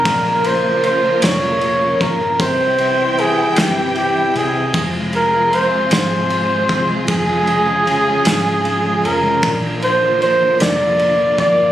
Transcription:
Already playing: steel-string acoustic guitar G#3 C4 D#4, flugelhorn A#4
0.05 fingered electric bass A#1, steel-string acoustic guitar A#2, string section C#3 F3 A#3 F4 A#4, kick, ride
0.26 steel-string acoustic guitar A#3
0.44 steel-string acoustic guitar F4, flugelhorn C5, ride
0.64 steel-string acoustic guitar A#3
0.84 steel-string acoustic guitar C#4, flugelhorn C5, ride
1.03 steel-string acoustic guitar A#3
1.22 fingered electric bass F1, steel-string acoustic guitar A#2, flugelhorn C#5, snare, ride
1.42 steel-string acoustic guitar A#3
1.61 steel-string acoustic guitar F4, ride
1.81 steel-string acoustic guitar A#3
2.01 fingered electric bass G1, steel-string acoustic guitar C#4, flugelhorn A#4, kick, ride
2.21 steel-string acoustic guitar A#3
2.38 fingered electric bass C2, string section C3 E3 E4 G5, steel-string acoustic guitar C3, flugelhorn C5, kick, ride
2.60 steel-string acoustic guitar G3
2.78 steel-string acoustic guitar E4, ride
2.98 steel-string acoustic guitar G3
3.17 steel-string acoustic guitar C4, flugelhorn G#4, ride
3.37 steel-string acoustic guitar G3
3.56 fingered electric bass G1, steel-string acoustic guitar C3, flugelhorn G4, snare, ride
3.77 steel-string acoustic guitar G3
3.96 steel-string acoustic guitar E4, flugelhorn G4, ride
4.14 steel-string acoustic guitar G3
4.34 fingered electric bass C2, steel-string acoustic guitar C4, flugelhorn G#4, ride
4.53 steel-string acoustic guitar G3
4.73 fingered electric bass F1, string section C3 F3 G#3 F4 G#4, steel-string acoustic guitar F3, kick, ride
4.93 steel-string acoustic guitar G#3
5.13 steel-string acoustic guitar F4, flugelhorn A#4, ride
5.33 steel-string acoustic guitar G#3
5.51 steel-string acoustic guitar C4, flugelhorn C5, ride
5.71 steel-string acoustic guitar G#3
5.90 fingered electric bass G#1, steel-string acoustic guitar F3, snare, ride
5.94 flugelhorn C5
6.09 steel-string acoustic guitar G#3
6.29 steel-string acoustic guitar F4, ride
6.48 steel-string acoustic guitar G#3
6.68 fingered electric bass C2, steel-string acoustic guitar C4, kick, ride
6.88 steel-string acoustic guitar G#3
7.07 fingered electric bass F1, string section C#3 F4, steel-string acoustic guitar F3, flugelhorn G#4, kick, ride
7.27 steel-string acoustic guitar G#3
7.46 steel-string acoustic guitar F4, ride
7.66 steel-string acoustic guitar G#3
7.85 steel-string acoustic guitar C#4, ride
8.05 steel-string acoustic guitar G#3
8.25 fingered electric bass G#1, steel-string acoustic guitar F3, snare, ride
8.45 steel-string acoustic guitar G#3
8.63 steel-string acoustic guitar F4, ride
8.83 steel-string acoustic guitar G#3
9.02 fingered electric bass F1, steel-string acoustic guitar C#4, ride
9.06 flugelhorn A#4
9.21 steel-string acoustic guitar G#3
9.42 fingered electric bass A#1, steel-string acoustic guitar A#2, string section D3 A#3 F4 A#4, kick, ride
9.61 steel-string acoustic guitar F3
9.80 steel-string acoustic guitar F4, flugelhorn C5, ride
10.00 steel-string acoustic guitar F3
10.19 steel-string acoustic guitar A#3, ride
10.23 flugelhorn C5
10.39 steel-string acoustic guitar F3
10.58 fingered electric bass F1, steel-string acoustic guitar A#2, flugelhorn D5, snare, ride
10.78 steel-string acoustic guitar F3
10.97 steel-string acoustic guitar F4, ride
11.18 steel-string acoustic guitar F3
11.37 fingered electric bass G1, steel-string acoustic guitar A#3, flugelhorn D5, kick, ride
11.57 steel-string acoustic guitar F3

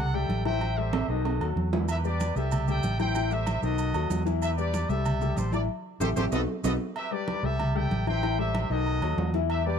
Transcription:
Already playing: fingered electric bass C2, trumpet section F#5
0.00 trumpet section A4
0.14 grand piano G3 G4 A4, trumpet section E5 G5, high conga
0.29 fingered electric bass A1, high conga, low agogo
0.45 grand piano E3 E4 E5, trumpet section C5 E5 G5, high conga, low agogo
0.61 grand piano E3 E4 E5, high conga, low agogo
0.77 grand piano G3 G4 A4, trumpet section G4 C5 E5, high conga
0.93 high conga, high timbale, low agogo
1.08 fingered electric bass B1, grand piano D#3 D#4 D#5, trumpet section F#4 A4 D#5, high conga
1.25 high conga, high timbale, low agogo
1.40 fingered electric bass D#2, grand piano F#3 F#4 A4, high conga, low agogo
1.56 fingered electric bass E2, high conga
1.73 grand piano E3 E4 E5, high conga, low timbale, low agogo
1.88 trumpet section G4 B4 E5, high conga, low agogo, maracas
2.04 grand piano G3 G4 B4, trumpet section G4 B4 D5, high conga, maracas
2.20 high conga, low agogo, maracas
2.36 fingered electric bass C2, grand piano G3 G4 A4, trumpet section G4 A4 E5, high conga, maracas
2.52 high conga, low conga, low agogo, maracas
2.68 grand piano G3 G4 A4, trumpet section E5 G5, high conga, low conga, maracas
2.83 fingered electric bass A1, high conga, low agogo, maracas
2.99 grand piano E3 E4 E5, trumpet section C5 E5 G5, high conga, low agogo, maracas
3.15 grand piano E3 E4 E5, high conga, low agogo, maracas
3.31 grand piano G3 G4 A4, trumpet section G4 C5 E5, high conga, maracas
3.46 high conga, low agogo, maracas
3.62 fingered electric bass B1, grand piano D#3 D#4 D#5, trumpet section F#4 A4 D#5, high conga, maracas
3.78 high conga, low agogo, maracas
3.94 fingered electric bass D#2, grand piano F#3 F#4 A4, high conga, low agogo, maracas
4.10 fingered electric bass E2, high conga, low timbale, maracas
4.26 grand piano E3 E4 E5, high conga, low agogo, maracas
4.42 trumpet section G4 B4 E5, high conga, low agogo, maracas
4.58 grand piano G3 G4 B4, trumpet section G4 B4 D5, high conga, maracas
4.74 high conga, low agogo, maracas
4.89 fingered electric bass C2, grand piano G3 G4 A4, trumpet section G4 A4 E5, high conga, maracas
5.05 high conga, low conga, low agogo, maracas
5.21 grand piano G3 G4 A4, high conga, low conga, maracas
5.37 fingered electric bass A1, trumpet section C5, high conga, low agogo, maracas
5.52 grand piano E3 E4 E5, trumpet section D5, high conga, low agogo, maracas
6.00 fingered electric bass A1, grand piano E4 G4 A4, trumpet section G4 A4 C5, high conga, high timbale, maracas
6.16 fingered electric bass A1, grand piano E4 G4 A4, trumpet section G4 A4 C5, high conga, high timbale, maracas
6.32 fingered electric bass B1, grand piano B3 D#4 F#4, trumpet section A4 B4 D#5, high conga, high timbale, maracas
6.64 fingered electric bass B1, grand piano B3 D#4 F#4, trumpet section A4 B4 D#5, high conga, high timbale, maracas
6.96 trumpet section G4 B4 E5, high conga, low agogo
7.11 grand piano G3 G4 B4, trumpet section G4 B4 D5, high conga
7.28 high conga, low agogo
7.43 fingered electric bass C2, grand piano G3 G4 A4, trumpet section G4 A4 E5, high conga
7.60 high conga, low conga, low agogo
7.75 grand piano G3 G4 A4, trumpet section E5 G5, high conga, low conga
7.90 fingered electric bass A1, high conga, low agogo
8.07 grand piano E3 E4 E5, trumpet section C5 E5 G5, high conga, low agogo
8.23 grand piano E3 E4 E5, high conga, low agogo
8.39 grand piano G3 G4 A4, trumpet section G4 C5 E5, high conga
8.55 high conga, low agogo
8.70 fingered electric bass B1, grand piano D#3 D#4 D#5, trumpet section F#4 A4 D#5, high conga
8.86 high conga, low agogo
9.02 fingered electric bass D#2, grand piano F#3 F#4 A4, high conga, low agogo
9.17 fingered electric bass E2, high conga, low timbale
9.34 grand piano E3 E4 E5, high conga, low agogo
9.50 trumpet section G4 B4 E5, high conga, low agogo
9.66 grand piano G3 G4 B4, trumpet section G4 B4 D5, high conga

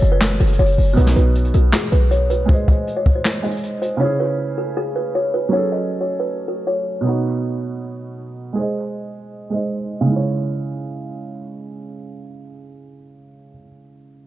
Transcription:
Already playing: felt piano F#3 C#4 G#4 A4
0.02 808-style bass F#1, closed hi-hat
0.12 kalimba B4
0.21 snare, clap
0.40 808-style bass F#1, kalimba A4, closed hi-hat
0.47 closed hi-hat
0.53 closed hi-hat
0.59 808-style bass F#1, kalimba C#5, closed hi-hat
0.66 closed hi-hat
0.72 closed hi-hat
0.78 808-style bass F#1, open hi-hat
0.93 808-style bass B1, felt piano B2 B3, kalimba B4, closed hi-hat
0.99 felt piano D#4 F#4
1.07 snare
1.16 808-style bass B1, kalimba B4, closed hi-hat
1.35 closed hi-hat
1.45 closed hi-hat
1.54 808-style bass B1, kalimba A4, closed hi-hat
1.73 kalimba G#4, snare, clap
1.92 808-style bass B1, kalimba B4, closed hi-hat
2.11 kalimba C#5, closed hi-hat
2.30 kalimba B4, closed hi-hat
2.45 felt piano G#3 G#4, kalimba C5, kick, closed hi-hat
2.50 felt piano C5 D#5
2.68 kalimba D#5, kick, closed hi-hat
2.87 closed hi-hat
2.97 kalimba C#5
3.06 kick, closed hi-hat
3.15 kalimba C5
3.25 snare, clap
3.42 felt piano G#3 G#4 C5 D#5, kalimba D#5, closed hi-hat
3.50 closed hi-hat
3.57 closed hi-hat
3.63 closed hi-hat
3.82 kalimba C5, closed hi-hat
3.97 felt piano C#3 C#4, kalimba C#5
4.02 felt piano E4 G#4
4.20 kalimba B4
4.58 kalimba A4
4.77 kalimba G#4
4.96 kalimba B4
5.15 kalimba C#5
5.34 kalimba B4
5.49 felt piano F#3 C#4
5.53 felt piano G#4 A4, kalimba C#5
5.72 kalimba D#5
6.01 kalimba C#5
6.20 kalimba B4
6.48 kalimba A4
6.67 kalimba C#5
7.01 felt piano B2 B3
7.06 felt piano D#4 F#4
8.53 felt piano G#3 G#4
8.58 felt piano C5 D#5
9.50 felt piano G#3 G#4 C5 D#5
10.01 felt piano C#3
10.06 felt piano G#3
10.11 felt piano E4
10.16 felt piano C#5

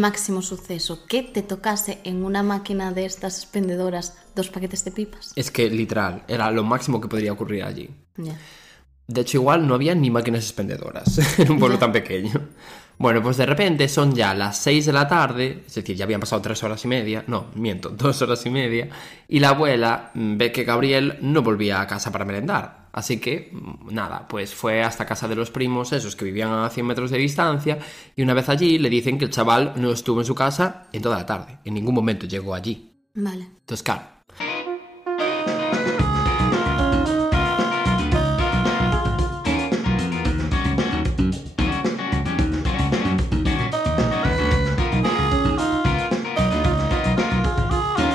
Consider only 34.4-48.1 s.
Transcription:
34.40 clean electric guitar D#4 F4 B4
34.66 trombone F4
35.06 trombone F4
35.18 clean electric guitar D#4 F4 B4, tenor saxophone D#4
35.46 snare
35.59 clean electric guitar D#4 F4 B4
35.72 tenor saxophone B4, snare
35.84 clean electric guitar D#4 F4 B4, snare
35.93 tenor saxophone B4
35.99 slap bass C#2, tenor saxophone G#4, kick, closed hi-hat
36.13 snare, closed hi-hat
36.25 clean electric guitar B3 F4 A#4, trombone F4, kick, closed hi-hat
36.39 slap bass B1, trombone D#4, closed hi-hat
36.52 clean electric guitar B3 F4 A#4, trombone F4, tenor saxophone F4, snare
36.65 slap bass C#2, closed hi-hat
36.78 trombone C#4, kick, closed hi-hat
36.92 slap bass D#2, kick, closed hi-hat
37.05 trombone D#4, tenor saxophone D#4, closed hi-hat
37.19 muted slap bass stroke, closed hi-hat
37.32 slap bass C#2, clean electric guitar B3 F4 A#4, tenor saxophone F4, kick, closed hi-hat
37.45 closed hi-hat
37.59 snare
37.71 clean electric guitar B3 F4 A#4, closed hi-hat
37.85 slap bass B1, tenor saxophone F4, closed hi-hat
37.98 slap bass D2, clean electric guitar B3 F4 B4, closed hi-hat
38.11 slap bass C#2, tenor saxophone D#4, trombone F4, kick, closed hi-hat
38.25 closed hi-hat
38.38 clean electric guitar B3 F4 A#4, trombone F4, tenor saxophone F4, kick, closed hi-hat
38.52 slap bass B1, closed hi-hat
38.65 clean electric guitar B3 F4 A#4, snare
38.80 slap bass B1
38.92 trombone G#4, kick, closed hi-hat
39.05 slap bass G#1, kick, closed hi-hat
39.18 trombone F4, kick, closed hi-hat
39.32 muted slap bass stroke, closed hi-hat
39.45 slap bass D#2, clean electric guitar B3 F4 A#4, trombone C#4, closed hi-hat
39.59 closed hi-hat
39.72 snare
39.84 slap bass B1, clean electric guitar B3 F4 A#4
39.98 slap bass F2, closed hi-hat
40.12 slap bass E2, clean electric guitar B3 F4 A#4, closed hi-hat
40.25 slap bass D#2, kick, closed hi-hat
40.38 snare, closed hi-hat
40.51 clean electric guitar G3 C#4 F#4, kick, closed hi-hat
40.64 slap bass C#2, closed hi-hat
40.78 clean electric guitar G3 C#4 F#4, snare
40.91 slap bass D#2, closed hi-hat
41.05 kick, closed hi-hat
41.18 slap bass F#2, kick, closed hi-hat
41.32 closed hi-hat
41.45 muted slap bass stroke, closed hi-hat
41.58 slap bass D#2, clean electric guitar G3 C#4 F#4, kick, closed hi-hat
41.72 closed hi-hat
41.85 snare
41.98 clean electric guitar G3 C#4 F#4
42.12 slap bass C#2, closed hi-hat
42.25 slap bass E2, clean electric guitar G3 C#4 G4, closed hi-hat
42.39 slap bass D#2, kick, closed hi-hat
42.52 snare, closed hi-hat
42.65 clean electric guitar G3 C#4 F#4, kick, closed hi-hat
42.78 slap bass C#2, closed hi-hat
42.92 clean electric guitar G3 C#4 F#4, muted slap bass stroke, snare
43.05 slap bass F#2, closed hi-hat
43.18 kick, closed hi-hat
43.32 slap bass D#2, kick, closed hi-hat
43.45 slap bass D#3, clean electric guitar G3 C#4 F#4, kick, closed hi-hat
43.59 slap bass A#2, closed hi-hat
43.72 tenor saxophone D#4, closed hi-hat
43.85 slap bass D#2, closed hi-hat
43.98 slap bass A#1, snare
44.11 clean electric guitar G3 C#4 F#4, closed hi-hat
44.24 slap bass D#2, tenor saxophone B4, kick, open hi-hat
44.38 slap bass D2, clean electric guitar G3 C#4 F#4, closed hi-hat
44.51 slap bass C#2, kick, closed hi-hat
44.65 snare, closed hi-hat
44.78 clean electric guitar B3 F4 A#4, trombone F4, kick, closed hi-hat
44.91 slap bass B1, trombone D#4, closed hi-hat
45.04 clean electric guitar B3 F4 A#4, trombone F4, tenor saxophone G#4, snare
45.18 slap bass C#2
45.31 trombone C#4, kick, closed hi-hat
45.44 slap bass D#2, kick, closed hi-hat
45.58 trombone D#4, tenor saxophone F4, closed hi-hat
45.72 muted slap bass stroke, closed hi-hat
45.84 slap bass C#2, clean electric guitar B3 F4 A#4, kick, closed hi-hat
45.98 closed hi-hat
46.11 snare
46.25 clean electric guitar B3 F4 A#4
46.36 slap bass B1, tenor saxophone D#4, closed hi-hat
46.51 slap bass D2, clean electric guitar B3 F4 B4, closed hi-hat
46.64 slap bass C#2, trombone F4, kick, closed hi-hat
46.77 snare, closed hi-hat
46.91 clean electric guitar B3 F4 A#4, trombone F4, kick, closed hi-hat
47.04 slap bass B1, closed hi-hat
47.17 clean electric guitar B3 F4 A#4, tenor saxophone F4, snare
47.31 slap bass B1, closed hi-hat
47.44 trombone G#4, kick, closed hi-hat
47.57 slap bass G#1, kick, closed hi-hat
47.70 trombone F4, tenor saxophone G#4, kick, closed hi-hat
47.84 muted slap bass stroke, closed hi-hat
47.96 slap bass D#2, clean electric guitar B3 F4 A#4, trombone C#4, tenor saxophone F4, closed hi-hat
48.11 closed hi-hat

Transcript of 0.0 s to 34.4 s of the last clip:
máximo suceso, que te tocase en una máquina de estas expendedoras dos paquetes de pipas. Es que literal, era lo máximo que podría ocurrir allí. Ya. De hecho, igual no había ni máquinas expendedoras en un pueblo tan pequeño. Bueno, pues de repente son ya las 6 de la tarde, es decir, ya habían pasado 3 horas y media, no, miento, 2 horas y media, y la abuela mm, ve que Gabriel no volvía a casa para merendar. Así que, mm, nada, pues fue hasta casa de los primos, esos que vivían a 100 metros de distancia, y una vez allí le dicen que el chaval no estuvo en su casa en toda la tarde, en ningún momento llegó allí. Vale. Entonces, claro,